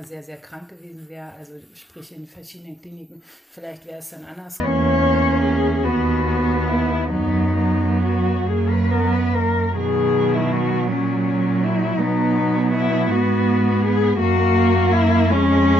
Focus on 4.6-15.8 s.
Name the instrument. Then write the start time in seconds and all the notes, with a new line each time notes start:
cello
4.64 E2 A#3 C#4 C#5
5.03 A#3
5.43 G#4
5.83 D#2 B3 F#4
6.27 B3
6.68 E4
7.11 F#2 F#3 B3 D#4
7.58 B3
8.02 F#4
8.46 F#2 A#3 G#4
8.70 B4
8.91 B3 A#4
9.12 B4
9.33 A#3 A#4
9.75 B2 D#3 F#3 G#4
10.33 E4
10.52 F#4
10.88 A#2 F#3 C#4
11.63 E4
12.00 B2 F#3 B3 D#4
12.73 E4
13.10 G#2 B3 F#4
13.82 G#4
14.19 F#2 A#3 F#4
14.92 E4
15.31 F2 G#3 C#4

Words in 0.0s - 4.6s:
sehr, sehr krank gewesen wäre, also sprich in verschiedenen Kliniken, vielleicht wäre es dann anders